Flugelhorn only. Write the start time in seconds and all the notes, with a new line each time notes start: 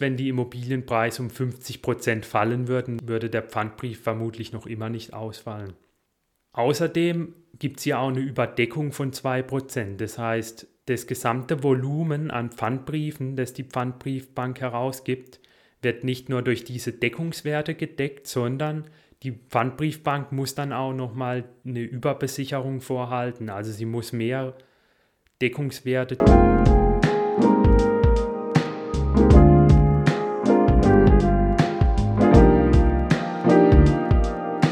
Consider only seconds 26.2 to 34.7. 26.28 F4
26.66 G#4
27.05 G#4
27.42 A#4
29.33 F4
29.70 G#4
30.09 G#4
30.46 F4
30.84 G4
31.08 G#4
31.22 F4